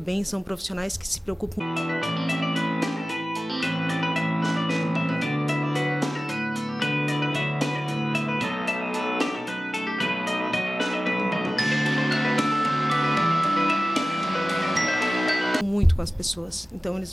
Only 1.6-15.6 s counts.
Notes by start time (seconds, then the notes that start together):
Already playing: E2 B2 E3 D4 G4 A4 B4
1.76 D4 E5, closed hi-hat
1.89 B4
2.03 A1 A2 A3 D5, kick, closed hi-hat
2.17 C4
2.29 G4 E5, closed hi-hat
2.42 D5
2.56 E3 B4, closed hi-hat
2.82 G4, snare, closed hi-hat
2.97 A4
3.09 E3 B4, closed hi-hat
3.35 A3 A4, closed hi-hat
3.49 C4 G4
3.62 A1 A2 C4 B4, kick, closed hi-hat
3.89 G4 D5, closed hi-hat
4.03 B4
4.16 A1 E3 B4 E5, kick, closed hi-hat
4.42 G4 B4, snare
4.56 D5
4.69 E3 B4, snare
4.83 mid tom
4.95 C4 E5, floor tom
5.09 B4, floor tom
5.21 D2 D3 B3 D5, kick, closed hi-hat
5.48 E4 E5, closed hi-hat
5.63 D5
5.75 F#3 F#4 B4, closed hi-hat
6.02 E4 G4, snare, closed hi-hat
6.15 A4
6.28 A2 B4, closed hi-hat
6.55 B3 A4, closed hi-hat
6.69 G4
6.82 D2 D3 B3 B4, kick, closed hi-hat
7.08 E4 D5, closed hi-hat
7.22 B4
7.35 D2 F#3 F#4 E5, kick, closed hi-hat
7.61 E4 B4, snare, closed hi-hat
7.75 D5
7.88 A2 B4, closed hi-hat
8.14 B3 E5, closed hi-hat
8.29 B4
8.41 B1 B2 F#3 A3 D#4 A4 D#5, kick, closed hi-hat
8.67 D#4 E5, closed hi-hat
8.81 D#5
8.94 F#3 A4 B4, closed hi-hat
9.20 D#4 G4, snare, closed hi-hat
9.35 A4
9.47 F#2 B4, closed hi-hat
9.74 A3 A4, closed hi-hat
9.87 G4
10.00 B1 B2 A3 B4, kick, closed hi-hat
10.27 D#4 D#5, closed hi-hat
10.40 B4
10.53 B1 F#3 F#4 D#5, kick, closed hi-hat
10.66 A4
10.80 D#4 B4, snare
10.93 D#5
11.05 F#2 B4, high tom
11.20 mid tom
11.32 A3 D#5, mid tom
11.45 B4, floor tom
11.59 D2 D3 A3 C4 F#4 A6, kick, crash
11.72 C5
11.85 D3 A3 C4 F#4 A4, ride
11.98 C5
12.11 D3 A3 C4 F#4 E5 F#6, ride
12.25 B4
12.38 D3 A3 C4 F#4 D5 E6, kick, snare, ride
12.52 A4
12.65 D2 D3 A3 C4 F#4 C5, ride
12.90 D3 A3 C4 F#4 B4 D6, ride
13.04 B4
13.17 E2 E3 G3 B3 E4 D5 E6, kick, ride
13.31 E5
13.43 G2 E3 G3 B3 E4 D5, ride
13.57 B4
13.69 E3 G3 B3 E4 E5, ride
13.96 E3 G3 B3 E4 D5, kick, snare, ride
14.23 F#2 E3 G3 B3 E4, ride
14.35 B4
14.49 E3 G3 B3 E4, ride
14.62 D5
14.75 B1 F#3 B3 D#4 A4 B6, kick, ride
14.88 C5
15.01 F#3 B3 D#4 A4, ride
15.14 C5
15.28 F#3 B3 D#4 A4 E5 G6, ride
15.41 B4
15.54 F#3 B3 D#4 A4 D#5 F#6, kick, snare, ride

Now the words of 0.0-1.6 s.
bem, são profissionais que se preocupam